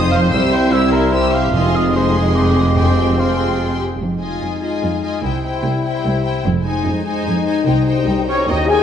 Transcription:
0.00 0.29 F1 medium
0.00 0.29 F2 medium
0.00 1.37 C3 medium
0.00 0.30 F3 medium
0.00 1.49 C4 medium
0.00 0.30 D#4 medium
0.00 0.11 F4 medium
0.00 0.11 C5 medium
0.00 0.71 C5 medium
0.00 0.10 D#6 medium
0.12 0.32 D#4 soft
0.12 0.32 D#5 soft
0.12 0.21 F5 medium
0.12 0.32 C6 medium
0.31 1.53 C2 medium
0.31 1.54 C2 medium
0.31 1.37 G3 medium
0.31 1.53 E4 medium
0.31 0.51 G4 medium
0.31 0.51 C5 medium
0.31 0.51 E6 medium
0.52 0.72 E4 soft
0.52 0.72 E5 soft
0.52 0.74 G5 medium
0.52 0.73 C6 soft
0.71 1.12 E4 medium
0.71 0.93 G4 medium
0.71 0.93 C5 medium
0.71 0.92 E5 medium
0.71 0.93 E6 soft
0.92 1.13 E4 soft
0.92 1.14 A#4 medium
0.92 1.13 E5 soft
0.92 1.13 C6 medium
1.12 1.53 G4 medium
1.12 1.32 G4 medium
1.12 1.35 C5 medium
1.12 1.32 C5 soft
1.12 1.32 E6 soft
1.33 1.54 E4 soft
1.33 1.54 E5 soft
1.33 1.77 F5 medium
1.33 1.53 C6 soft
1.53 3.77 F1 medium
1.53 2.11 F2 medium
1.53 3.77 F2 medium
1.53 3.77 C3 medium
1.53 3.77 G#3 medium
1.53 3.77 C4 medium
1.53 2.59 D#4 medium
1.53 1.94 F4 medium
1.53 1.91 G#4 medium
1.53 1.91 D#5 medium
1.53 1.92 C6 soft
1.76 1.95 D#5 medium
1.93 2.77 G#3 medium
1.93 2.75 G#4 medium
1.93 2.15 C5 medium
1.93 2.75 D#5 medium
1.93 2.75 C6 soft
2.17 2.38 G#4 medium
2.36 2.77 G4 medium
2.76 3.35 F2 medium
2.76 3.78 C4 soft
2.76 3.78 F4 soft
2.76 3.21 G4 medium
2.76 3.17 G#4 soft
2.76 3.18 G5 soft
2.76 3.18 C6 soft
3.17 3.81 F4 medium
3.17 3.80 G#4 soft
3.17 3.37 C5 medium
3.17 3.80 G5 soft
3.17 3.80 C6 soft
3.39 3.60 G#4 soft
3.58 3.79 F4 soft
3.80 3.89 G4 soft
4.00 4.35 F1 soft
4.00 4.36 F2 soft
4.00 5.19 G#3 soft
4.00 5.19 D#4 soft
4.21 4.60 F4 soft
4.21 4.61 D#5 soft
4.21 4.61 G#5 soft
4.42 4.76 F2 soft
4.62 5.02 F4 soft
4.62 5.03 D#5 soft
4.62 5.02 G#5 soft
4.83 5.17 F2 soft
5.03 5.23 F4 soft
5.03 5.24 D#5 soft
5.03 5.23 G#5 soft
5.23 5.57 C2 medium
5.23 5.58 C2 medium
5.23 6.41 G3 soft
5.23 5.43 E4 soft
5.23 6.41 E4 soft
5.23 5.43 C5 soft
5.23 5.44 G5 soft
5.44 5.84 E4 soft
5.44 5.83 C5 soft
5.44 5.83 G5 soft
5.64 5.98 C2 medium
5.84 6.23 E4 soft
5.84 6.24 C5 soft
5.84 6.22 G5 soft
6.05 6.39 C2 medium
6.24 6.44 E4 soft
6.24 6.45 C5 soft
6.24 6.44 G5 soft
6.45 6.79 F1 medium
6.45 6.79 F2 medium
6.45 7.63 G#3 medium
6.45 8.24 D#4 medium
6.45 cymbal swell soft
6.64 7.03 D#4 soft
6.64 7.04 C5 soft
6.64 7.03 G#5 soft
6.85 7.19 F2 medium
7.04 7.45 D#4 soft
7.04 7.44 C5 soft
7.04 7.44 G#5 medium
7.26 7.60 F2 medium
7.45 7.65 D#4 soft
7.45 7.64 C5 soft
7.45 7.66 G#5 soft
7.65 8.00 C2 medium
7.65 8.01 C2 medium
7.65 8.25 G3 medium
7.65 7.86 D#4 soft
7.65 7.84 C5 soft
7.65 7.86 G5 soft
7.85 8.27 D#4 soft
7.85 8.26 C5 soft
7.85 8.27 G5 soft
8.07 8.42 C2 medium
8.27 8.46 C#4 medium
8.27 8.52 C#4 medium
8.27 8.48 D#4 soft
8.27 8.48 C5 soft
8.27 8.47 C#5 medium
8.27 8.48 C#5 medium
8.27 8.47 G5 soft
8.47 8.82 D#2 medium
8.47 8.68 C#4 medium
8.47 8.69 D#4 medium
8.47 8.69 D#4 soft
8.47 8.70 D#4 medium
8.47 8.68 C#5 soft
8.47 8.70 D#5 medium
8.47 8.69 D#5 medium
8.47 8.70 D#5 medium
8.47 8.69 G5 soft
8.67 8.82 D#4 soft
8.67 8.82 G#4 medium
8.67 8.82 C#5 soft
8.67 8.82 G5 soft
8.67 8.82 G#5 medium
8.72 8.82 G#4 medium

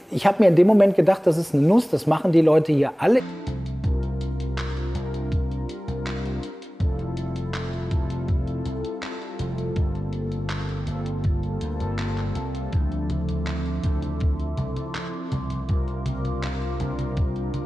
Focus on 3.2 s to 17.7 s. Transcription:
3.20 3.44 F3 medium
3.20 3.44 C4 medium
3.20 3.45 D4 medium
3.20 3.45 E4 medium
3.20 3.45 A4 medium
3.29 closed hi-hat soft
3.47 3.77 C2 medium
3.47 closed hi-hat medium
3.66 closed hi-hat soft
3.82 4.90 C2 loud
3.82 4.90 G3 medium
3.82 4.90 C4 medium
3.82 4.91 D4 medium
3.82 4.91 F4 medium
3.82 4.91 A#4 medium
3.82 kick loud
3.82 closed hi-hat medium
4.03 closed hi-hat soft
4.21 closed hi-hat medium
4.40 closed hi-hat medium
4.58 clap loud
4.58 closed hi-hat medium
4.77 closed hi-hat soft
4.93 5.64 C2 medium
4.93 6.40 G3 medium
4.93 6.40 C4 medium
4.93 6.41 D4 medium
4.93 6.41 F4 medium
4.93 6.42 A#4 loud
4.93 closed hi-hat medium
5.14 closed hi-hat medium
5.32 kick loud
5.32 closed hi-hat medium
5.52 closed hi-hat soft
5.69 closed hi-hat medium
5.88 6.38 C2 medium
5.88 closed hi-hat medium
6.07 clap loud
6.07 closed hi-hat medium
6.26 closed hi-hat soft
6.43 closed hi-hat loud
6.62 closed hi-hat soft
6.78 7.86 F1 medium
6.78 7.86 G3 medium
6.78 7.86 C4 medium
6.78 7.87 E4 medium
6.78 7.87 F4 medium
6.78 7.88 A4 medium
6.78 kick loud
6.78 closed hi-hat medium
6.99 closed hi-hat soft
7.17 closed hi-hat medium
7.36 closed hi-hat medium
7.54 clap loud
7.54 closed hi-hat medium
7.73 closed hi-hat soft
7.89 8.60 F1 medium
7.89 9.71 G3 medium
7.89 9.72 C4 medium
7.89 9.72 E4 medium
7.89 9.72 F4 medium
7.89 9.73 A4 loud
7.89 kick loud
7.89 closed hi-hat medium
8.10 closed hi-hat medium
8.28 kick loud
8.28 closed hi-hat medium
8.47 closed hi-hat soft
8.65 8.81 C2 medium
8.65 closed hi-hat medium
8.84 closed hi-hat medium
9.02 clap loud
9.02 closed hi-hat soft
9.22 closed hi-hat soft
9.39 9.70 F1 medium
9.39 closed hi-hat medium
9.58 closed hi-hat medium
9.75 10.82 G1 loud
9.75 10.82 G3 medium
9.75 10.83 A#3 medium
9.75 10.83 C4 medium
9.75 10.83 F4 medium
9.75 10.84 A4 medium
9.75 kick loud
9.75 closed hi-hat soft
9.95 closed hi-hat soft
10.13 closed hi-hat medium
10.32 closed hi-hat soft
10.50 clap loud
10.50 closed hi-hat soft
10.69 closed hi-hat soft
10.85 11.56 G1 medium
10.85 11.76 G3 medium
10.85 11.76 A#3 medium
10.85 11.76 C4 medium
10.85 11.77 F4 medium
10.85 11.77 A4 loud
10.85 closed hi-hat medium
11.06 closed hi-hat medium
11.24 kick loud
11.24 closed hi-hat medium
11.43 closed hi-hat soft
11.61 11.81 D2 medium
11.61 closed hi-hat medium
11.79 12.30 G1 medium
11.79 12.67 G3 loud
11.79 12.68 A#3 medium
11.79 12.68 C4 medium
11.79 12.69 F4 medium
11.79 12.69 A4 loud
11.79 closed hi-hat medium
11.99 clap loud
11.99 closed hi-hat medium
12.18 clap soft
12.18 closed hi-hat soft
12.35 12.66 C2 medium
12.35 closed hi-hat medium
12.55 closed hi-hat soft
12.71 13.79 D2 medium
12.71 13.79 F3 medium
12.71 15.29 F3 medium
12.71 13.79 C4 medium
12.71 13.79 D4 medium
12.71 13.80 E4 medium
12.71 13.80 A4 medium
12.71 15.29 E5 medium
12.71 17.65 C6 medium
12.71 17.65 D6 medium
12.71 kick loud
12.71 closed hi-hat soft
12.71 high conga soft
12.92 closed hi-hat soft
13.10 closed hi-hat medium
13.10 high conga medium
13.29 closed hi-hat soft
13.29 high conga soft
13.47 clap loud
13.47 closed hi-hat soft
13.47 high conga soft
13.66 closed hi-hat soft
13.82 14.53 D2 medium
13.82 15.29 F3 medium
13.82 15.29 C4 medium
13.82 15.30 D4 medium
13.82 15.30 E4 medium
13.82 15.30 A4 loud
13.82 kick loud
13.82 closed hi-hat medium
13.82 high conga medium
14.02 closed hi-hat soft
14.02 high conga soft
14.20 kick loud
14.20 closed hi-hat soft
14.20 high conga soft
14.39 closed hi-hat soft
14.57 14.73 C2 medium
14.57 closed hi-hat medium
14.57 high conga medium
14.76 closed hi-hat soft
14.76 high conga soft
14.95 clap loud
14.95 closed hi-hat soft
14.95 high conga soft
15.13 closed hi-hat soft
15.32 15.62 C2 medium
15.32 17.65 A#4 medium
15.32 17.65 F5 medium
15.32 closed hi-hat medium
15.32 high conga medium
15.50 closed hi-hat soft
15.50 high conga soft
15.67 16.75 C2 medium
15.67 16.75 G3 medium
15.67 16.75 C4 medium
15.67 16.76 D4 medium
15.67 16.76 F4 medium
15.67 16.76 A#4 medium
15.67 kick loud
15.67 closed hi-hat soft
15.67 high conga soft
15.88 closed hi-hat soft
16.06 closed hi-hat medium
16.06 high conga medium
16.25 closed hi-hat soft
16.25 high conga soft
16.43 clap loud
16.43 closed hi-hat soft
16.43 high conga soft
16.62 closed hi-hat soft
16.78 17.49 C2 medium
16.78 17.65 G3 medium
16.78 17.65 C4 medium
16.78 17.65 D4 medium
16.78 17.65 F4 medium
16.78 17.65 A#4 loud
16.78 closed hi-hat medium
16.78 high conga medium
16.99 closed hi-hat soft
16.99 high conga soft
17.17 kick loud
17.17 closed hi-hat medium
17.17 high conga soft
17.36 closed hi-hat soft
17.54 closed hi-hat medium
17.54 high conga medium

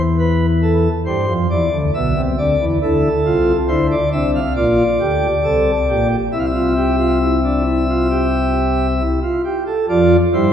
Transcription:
0.00 0.88 E2 medium
0.00 0.87 E3 medium
0.19 0.46 B4 medium
0.62 0.89 A4 medium
1.06 1.25 G2 medium
1.06 1.25 G3 medium
1.06 1.33 C5 medium
1.28 1.47 F2 medium
1.28 1.47 F3 medium
1.50 1.69 E2 medium
1.50 1.69 E3 medium
1.50 1.77 D5 medium
1.72 1.91 D2 medium
1.72 1.91 D3 medium
1.94 2.13 B1 medium
1.94 2.13 B2 medium
1.94 2.21 E5 medium
2.17 2.35 C2 medium
2.17 2.35 C3 medium
2.38 2.56 D2 medium
2.38 2.57 D3 medium
2.38 2.65 D5 medium
2.60 2.78 E2 medium
2.60 2.78 E3 medium
2.82 3.08 D2 medium
2.82 3.09 D3 medium
2.82 3.08 E4 medium
2.82 3.56 A4 medium
3.25 3.52 C2 medium
3.25 3.52 C3 medium
3.25 3.52 F4 medium
3.68 3.95 D2 medium
3.68 3.95 D3 medium
3.68 3.95 E4 medium
3.68 3.87 C5 medium
3.91 4.09 D5 medium
4.12 4.39 C2 medium
4.12 4.39 C3 medium
4.12 4.39 D4 medium
4.12 4.31 E5 medium
4.35 4.53 F5 medium
4.56 4.83 A#1 medium
4.56 4.83 A#2 medium
4.56 4.83 F4 medium
4.56 6.08 D5 medium
5.00 5.27 D2 medium
5.00 5.27 D3 medium
5.00 5.27 G4 medium
5.43 5.71 C2 medium
5.43 5.71 C3 medium
5.43 5.71 A4 medium
5.88 6.16 A#1 medium
5.88 6.16 A#2 medium
5.88 6.16 G4 medium
6.32 9.01 C2 medium
6.32 9.01 C3 medium
6.32 6.51 E4 medium
6.32 6.38 E5 medium
6.39 6.46 F5 medium
6.46 9.03 E5 medium
6.54 6.73 F4 medium
6.76 6.96 G4 medium
6.99 7.18 F4 medium
7.21 7.40 E4 medium
7.44 7.63 D4 medium
7.65 7.85 E4 medium
7.89 8.08 F4 medium
8.10 8.87 G4 medium
9.01 9.19 E4 medium
9.23 9.41 F4 medium
9.44 9.63 G4 medium
9.67 9.86 A4 medium
9.89 10.16 F2 medium
9.89 10.16 F3 medium
9.89 10.16 F4 medium
9.89 10.17 D5 medium
10.33 10.52 G2 medium
10.33 10.52 G3 medium
10.33 10.52 E4 medium
10.33 10.52 C5 medium

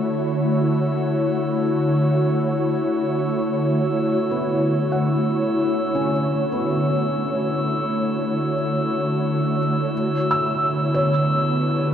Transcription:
0.00 9.91 D3 medium
0.00 9.91 A3 medium
0.00 1.63 B3 medium
0.00 11.13 E4 medium
0.00 9.91 F#4 medium
0.00 2.92 C#5 medium
0.00 11.92 C#5 medium
0.00 11.93 E6 medium
4.31 6.12 B3 medium
4.92 8.54 F#5 medium
5.95 9.57 C#4 medium
6.52 10.14 B3 medium
9.93 11.93 D3 medium
10.10 11.93 B3 medium
10.31 11.93 E6 medium
10.52 11.93 B4 medium
10.94 11.93 C#5 medium
11.07 11.93 G4 medium

